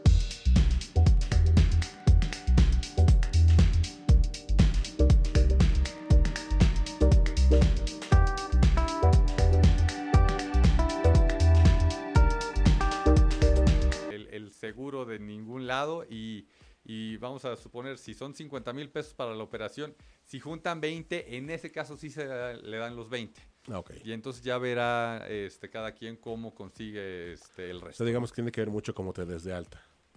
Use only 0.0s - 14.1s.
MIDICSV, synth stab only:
0, 0, Header, 1, 2, 480
1, 0, Start_track
1, 0, Tempo, 504202
1, 53, Time_signature, 4, 2, 24, 8
1, 13428, End_track
2, 0, Start_track
2, 0, Title_t, "Synth stab"
2, 0, Program_c, 0, 62
2, 45, Note_on_c, 0, 67, 71
2, 52, Note_on_c, 0, 71, 67
2, 58, Note_on_c, 0, 74, 67
2, 65, Note_on_c, 0, 78, 79
2, 876, Note_off_c, 0, 67, 0
2, 879, Note_off_c, 0, 71, 0
2, 882, Note_off_c, 0, 74, 0
2, 885, Note_off_c, 0, 78, 0
2, 909, Note_on_c, 0, 67, 100
2, 912, Note_on_c, 0, 71, 89
2, 915, Note_on_c, 0, 74, 89
2, 919, Note_on_c, 0, 78, 109
2, 1061, Note_off_c, 0, 67, 0
2, 1062, Note_off_c, 0, 71, 0
2, 1064, Note_off_c, 0, 74, 0
2, 1066, Note_off_c, 0, 78, 0
2, 1249, Note_on_c, 0, 67, 96
2, 1252, Note_on_c, 0, 71, 87
2, 1256, Note_on_c, 0, 74, 90
2, 1259, Note_on_c, 0, 78, 108
2, 1370, Note_off_c, 0, 67, 0
2, 1372, Note_off_c, 0, 71, 0
2, 1373, Note_off_c, 0, 74, 0
2, 1375, Note_off_c, 0, 78, 0
2, 1383, Note_on_c, 0, 67, 75
2, 1390, Note_on_c, 0, 71, 66
2, 1396, Note_on_c, 0, 74, 65
2, 1403, Note_on_c, 0, 78, 81
2, 1944, Note_off_c, 0, 67, 0
2, 1948, Note_off_c, 0, 71, 0
2, 1951, Note_off_c, 0, 74, 0
2, 1954, Note_off_c, 0, 78, 0
2, 1964, Note_on_c, 0, 67, 88
2, 1971, Note_on_c, 0, 71, 84
2, 1977, Note_on_c, 0, 74, 82
2, 1984, Note_on_c, 0, 78, 103
2, 2795, Note_off_c, 0, 67, 0
2, 2798, Note_off_c, 0, 71, 0
2, 2802, Note_off_c, 0, 74, 0
2, 2805, Note_off_c, 0, 78, 0
2, 2828, Note_on_c, 0, 67, 100
2, 2832, Note_on_c, 0, 71, 92
2, 2836, Note_on_c, 0, 74, 90
2, 2839, Note_on_c, 0, 78, 106
2, 3087, Note_off_c, 0, 67, 0
2, 3089, Note_off_c, 0, 71, 0
2, 3091, Note_off_c, 0, 74, 0
2, 3092, Note_off_c, 0, 78, 0
2, 3884, Note_on_c, 0, 63, 72
2, 3890, Note_on_c, 0, 67, 67
2, 3897, Note_on_c, 0, 70, 67
2, 3903, Note_on_c, 0, 74, 78
2, 4715, Note_off_c, 0, 63, 0
2, 4718, Note_off_c, 0, 67, 0
2, 4721, Note_off_c, 0, 70, 0
2, 4724, Note_off_c, 0, 74, 0
2, 4749, Note_on_c, 0, 63, 103
2, 4752, Note_on_c, 0, 67, 90
2, 4755, Note_on_c, 0, 70, 91
2, 4758, Note_on_c, 0, 74, 109
2, 4901, Note_off_c, 0, 63, 0
2, 4902, Note_off_c, 0, 67, 0
2, 4904, Note_off_c, 0, 70, 0
2, 4905, Note_off_c, 0, 74, 0
2, 5090, Note_on_c, 0, 63, 100
2, 5093, Note_on_c, 0, 67, 93
2, 5097, Note_on_c, 0, 70, 89
2, 5100, Note_on_c, 0, 74, 107
2, 5211, Note_off_c, 0, 63, 0
2, 5212, Note_off_c, 0, 67, 0
2, 5214, Note_off_c, 0, 70, 0
2, 5215, Note_off_c, 0, 74, 0
2, 5225, Note_on_c, 0, 63, 71
2, 5232, Note_on_c, 0, 67, 68
2, 5239, Note_on_c, 0, 70, 66
2, 5245, Note_on_c, 0, 74, 81
2, 5786, Note_off_c, 0, 63, 0
2, 5789, Note_off_c, 0, 67, 0
2, 5792, Note_off_c, 0, 70, 0
2, 5796, Note_off_c, 0, 74, 0
2, 5805, Note_on_c, 0, 63, 93
2, 5812, Note_on_c, 0, 67, 83
2, 5818, Note_on_c, 0, 70, 83
2, 5825, Note_on_c, 0, 74, 99
2, 6635, Note_off_c, 0, 63, 0
2, 6639, Note_off_c, 0, 67, 0
2, 6642, Note_off_c, 0, 70, 0
2, 6646, Note_off_c, 0, 74, 0
2, 6669, Note_on_c, 0, 63, 98
2, 6672, Note_on_c, 0, 67, 91
2, 6676, Note_on_c, 0, 70, 91
2, 6679, Note_on_c, 0, 74, 110
2, 6928, Note_off_c, 0, 63, 0
2, 6929, Note_off_c, 0, 67, 0
2, 6931, Note_off_c, 0, 70, 0
2, 6933, Note_off_c, 0, 74, 0
2, 7144, Note_on_c, 0, 63, 91
2, 7150, Note_on_c, 0, 67, 88
2, 7157, Note_on_c, 0, 70, 85
2, 7164, Note_on_c, 0, 74, 102
2, 7705, Note_off_c, 0, 63, 0
2, 7708, Note_off_c, 0, 67, 0
2, 7711, Note_off_c, 0, 70, 0
2, 7715, Note_off_c, 0, 74, 0
2, 7724, Note_on_c, 0, 67, 74
2, 7730, Note_on_c, 0, 71, 67
2, 7737, Note_on_c, 0, 74, 65
2, 7744, Note_on_c, 0, 78, 79
2, 8555, Note_off_c, 0, 67, 0
2, 8558, Note_off_c, 0, 71, 0
2, 8561, Note_off_c, 0, 74, 0
2, 8565, Note_off_c, 0, 78, 0
2, 8588, Note_on_c, 0, 67, 99
2, 8591, Note_on_c, 0, 71, 93
2, 8595, Note_on_c, 0, 74, 89
2, 8598, Note_on_c, 0, 78, 108
2, 8740, Note_off_c, 0, 67, 0
2, 8742, Note_off_c, 0, 71, 0
2, 8744, Note_off_c, 0, 74, 0
2, 8745, Note_off_c, 0, 78, 0
2, 8928, Note_on_c, 0, 67, 98
2, 8931, Note_on_c, 0, 71, 90
2, 8935, Note_on_c, 0, 74, 92
2, 8937, Note_on_c, 0, 78, 106
2, 9050, Note_off_c, 0, 67, 0
2, 9051, Note_off_c, 0, 71, 0
2, 9053, Note_off_c, 0, 74, 0
2, 9054, Note_off_c, 0, 78, 0
2, 9062, Note_on_c, 0, 67, 74
2, 9069, Note_on_c, 0, 71, 69
2, 9076, Note_on_c, 0, 74, 68
2, 9082, Note_on_c, 0, 78, 82
2, 9624, Note_off_c, 0, 67, 0
2, 9627, Note_off_c, 0, 71, 0
2, 9631, Note_off_c, 0, 74, 0
2, 9634, Note_off_c, 0, 78, 0
2, 9644, Note_on_c, 0, 67, 91
2, 9650, Note_on_c, 0, 71, 84
2, 9657, Note_on_c, 0, 74, 85
2, 9663, Note_on_c, 0, 78, 102
2, 10475, Note_off_c, 0, 67, 0
2, 10478, Note_off_c, 0, 71, 0
2, 10481, Note_off_c, 0, 74, 0
2, 10484, Note_off_c, 0, 78, 0
2, 10509, Note_on_c, 0, 67, 100
2, 10511, Note_on_c, 0, 71, 89
2, 10515, Note_on_c, 0, 74, 91
2, 10518, Note_on_c, 0, 78, 115
2, 10767, Note_off_c, 0, 67, 0
2, 10769, Note_off_c, 0, 71, 0
2, 10770, Note_off_c, 0, 74, 0
2, 10772, Note_off_c, 0, 78, 0
2, 11565, Note_on_c, 0, 63, 70
2, 11572, Note_on_c, 0, 67, 68
2, 11579, Note_on_c, 0, 70, 67
2, 11585, Note_on_c, 0, 74, 81
2, 12396, Note_off_c, 0, 63, 0
2, 12399, Note_off_c, 0, 67, 0
2, 12402, Note_off_c, 0, 70, 0
2, 12405, Note_off_c, 0, 74, 0
2, 12429, Note_on_c, 0, 63, 102
2, 12432, Note_on_c, 0, 67, 96
2, 12436, Note_on_c, 0, 70, 93
2, 12439, Note_on_c, 0, 74, 108
2, 12581, Note_off_c, 0, 63, 0
2, 12582, Note_off_c, 0, 67, 0
2, 12584, Note_off_c, 0, 70, 0
2, 12586, Note_off_c, 0, 74, 0
2, 12769, Note_on_c, 0, 63, 100
2, 12773, Note_on_c, 0, 67, 89
2, 12777, Note_on_c, 0, 70, 93
2, 12780, Note_on_c, 0, 74, 114
2, 12890, Note_off_c, 0, 63, 0
2, 12892, Note_off_c, 0, 67, 0
2, 12894, Note_off_c, 0, 70, 0
2, 12895, Note_off_c, 0, 74, 0
2, 12904, Note_on_c, 0, 63, 75
2, 12911, Note_on_c, 0, 67, 68
2, 12918, Note_on_c, 0, 70, 66
2, 12924, Note_on_c, 0, 74, 82
2, 13428, Note_off_c, 0, 63, 0
2, 13428, Note_off_c, 0, 67, 0
2, 13428, Note_off_c, 0, 70, 0
2, 13428, Note_off_c, 0, 74, 0
2, 13428, End_track
0, 0, End_of_file